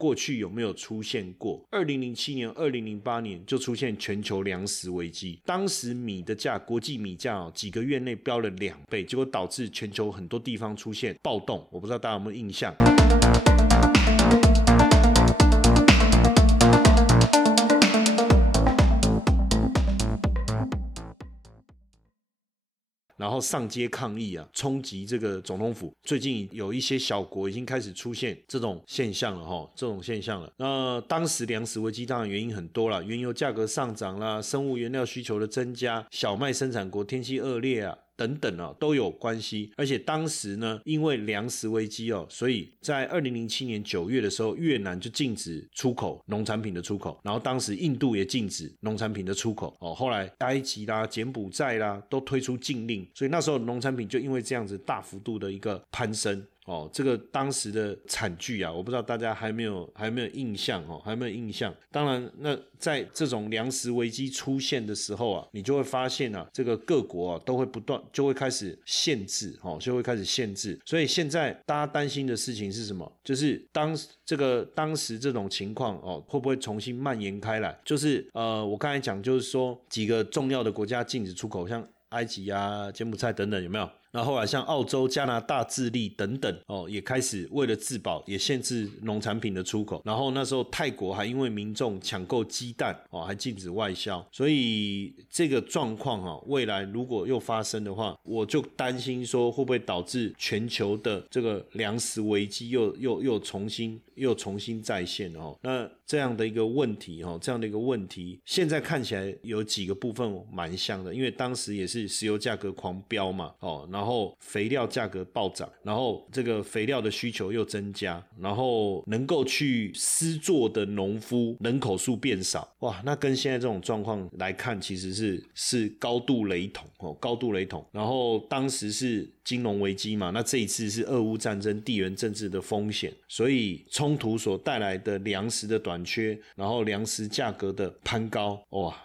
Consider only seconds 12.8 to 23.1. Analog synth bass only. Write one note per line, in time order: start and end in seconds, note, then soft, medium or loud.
13.22 13.37 A#1 medium
13.71 13.86 A#1 medium
14.19 14.34 A#1 medium
14.67 14.83 A#1 loud
15.16 15.31 A#1 medium
15.64 15.79 A#1 medium
16.12 16.28 A#1 medium
16.61 16.76 A#1 loud
17.09 17.25 A#1 medium
18.54 18.70 A1 loud
19.03 19.18 A1 medium
19.51 19.66 A1 medium
20.00 20.15 A1 medium
20.48 20.63 A1 loud
20.96 21.12 A1 medium
21.45 21.60 A1 medium
21.93 22.08 A1 medium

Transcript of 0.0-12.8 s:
过去有没有出现过？二零零七年、二零零八年就出现全球粮食危机，当时米的价，国际米价哦，几个月内飙了两倍，结果导致全球很多地方出现暴动。我不知道大家有没有印象？